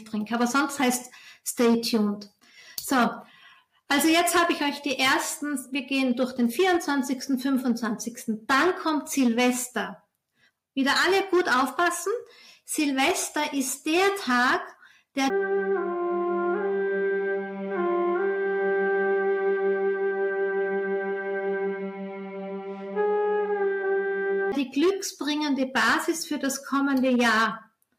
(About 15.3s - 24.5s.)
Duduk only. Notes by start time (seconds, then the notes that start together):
Already playing: G4
15.77 F4
16.54 G#4
16.60 G4
17.70 G4
17.77 F4
18.18 G4
22.96 G#4
23.46 G4
23.83 G4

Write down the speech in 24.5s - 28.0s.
die glücksbringende Basis für das kommende Jahr